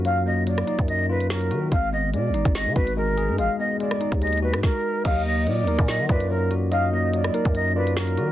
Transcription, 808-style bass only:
X:1
M:4/4
L:1/16
Q:1/4=144
K:Ebm
V:1 name="808-style bass" clef=bass
G,,6 z G,,6- G,, E,2 | A,,,4 C,3/2 A,,,3/2 A,,,2 E, A,,,4- A,,, A,, | A,,, z6 E,,4 A,, z4 | E,,4 B,,3/2 E,,3/2 B,,2 E, G,,6- |
G,,6 z G,,6- G,, E,2 |]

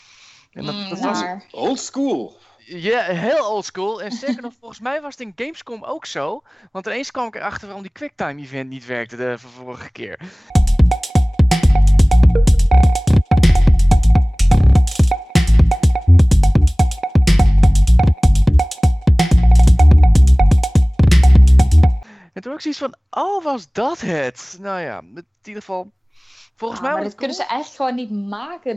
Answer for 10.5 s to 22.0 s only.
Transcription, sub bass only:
X:1
M:4/4
L:1/16
Q:1/4=125
K:Gm
V:1 name="Sub bass" clef=bass
E,,, z B,,, z6 G,,,4 B,,,2 E,,, | F,,, z C,, z4 z F,,, F,,,4 A,,, z2 | F,,, z C,, z6 A,,, A,,, z3 F,, z | G,,, z D,, z4 z G,,, G,,,4 B,,, z2 |
G,,, z D,, z6 B,,,4 D,,2 G,,, | C,, z G,,, z4 z C,, C,,4 E,, z2 |]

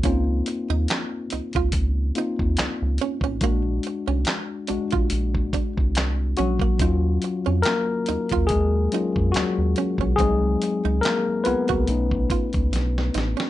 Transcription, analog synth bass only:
X:1
M:4/4
L:1/16
Q:"Swing 16ths" 1/4=71
K:Bbm
V:1 name="Analog synth bass" clef=bass
D,,2 z E,, z2 D,, D,, D,,2 z E,, D,, D,, z =A,,, | B,,,2 z C,, z2 B,,, B,,, B,,,2 z C,,3 B,,,2 | E,,2 z F,, z2 E,, E,, E,,2 z F,, E,, E,, z _C,, | C,,2 z D,, z2 C,, C,, =B,,,2 z ^C,, B,,,2 =A,,, z |]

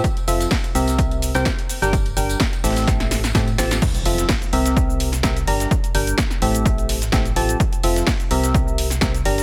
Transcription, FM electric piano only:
X:1
M:4/4
L:1/16
Q:"Swing 16ths" 1/4=127
K:F
V:1 name="FM electric piano"
z2 [F,CFAe]2 z2 [C,CGBe]4- [C,CGBe] [C,CGBg] z3 [G,DGBg] | z2 [G,DGBg]2 z2 [A,,CGAe]4- [A,,CGAe] z [A,,CGAe] z [F,CGAa]2 | z2 [F,CFAe]2 z2 [C,CGBe]4- [C,CGBe] z [CGBe] z [G,DGBb]2 | z2 [G,DGBg]2 z2 [A,,CGAe]4- [A,,CGAe] z [A,,CGAe] z [F,CGAa]2 |
z2 [F,CFAe]2 z2 [C,CGBe]4- [C,CGBe] z [CGBe] z [G,DGBb]2 |]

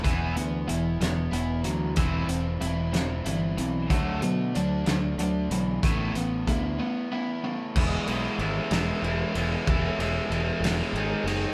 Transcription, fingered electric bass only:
X:1
M:6/8
L:1/8
Q:3/8=62
K:Emix
V:1 name="Fingered electric bass" clef=bass
E,,, D,, E,,, E,,, E,,, D,, | E,,, E,,, E,,,2 =G,,, B,,, | D,, B,, D,, D,, D,, B,,, | A,,, A,,, D,, z3 |
E,,, B,,, G,,, E,,, E,,, E,,, | E,,, E,,, E,,, E,,, G,,, F,,, |]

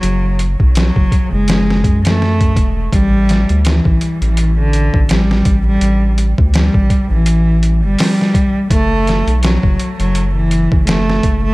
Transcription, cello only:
X:1
M:4/4
L:1/16
Q:"Swing 16ths" 1/4=83
K:Gdor
V:1 name="Cello" clef=bass
^F,2 z2 F,3 ^G,4 A,4 z | G,4 E,3 E,2 D,3 G,3 G,- | G,2 z2 G,3 E,4 G,4 z | A,4 ^F,3 F,2 E,3 A,3 A, |]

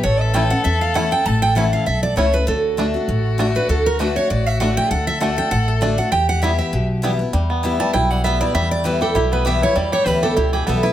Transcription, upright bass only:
X:1
M:4/4
L:1/8
Q:"Swing" 1/4=198
K:Edor
V:1 name="Upright bass" clef=bass
A,,,4 E,,4 | A,,,4 B,,,2 C,,2 | D,,4 A,,,4 | D,,4 A,,,4 |
D,,4 A,,,4 | E,,4 B,,,4 | E,,4 B,,,4 | E,,4 B,,,4 |
E,,2 D,,2 C,,2 B,,,2 |]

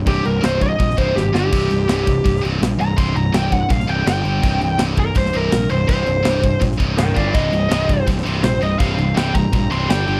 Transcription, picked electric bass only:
X:1
M:4/4
L:1/8
Q:1/4=165
K:Cm
V:1 name="Picked electric bass" clef=bass
C,,, C,,, C,,,2 B,,, C,,, A,,, G,,, | C,,, C,,, C,,,2 C,,, C,,, B,,, C,,, | C,,, C,,, C,,,2 B,,, C,,, G,,, G,,, | C,,, C,,, C,,,2 C,,, C,,, B,,, C,,, |
C,,, C,,, C,,,2 B,,, C,,, C,,, G,,, | C,,, C,,, C,,,2 C,,, C,,, B,,, C,,, | C,,, C,,, C,,,2 B,,, C,,, G,,, G,,, |]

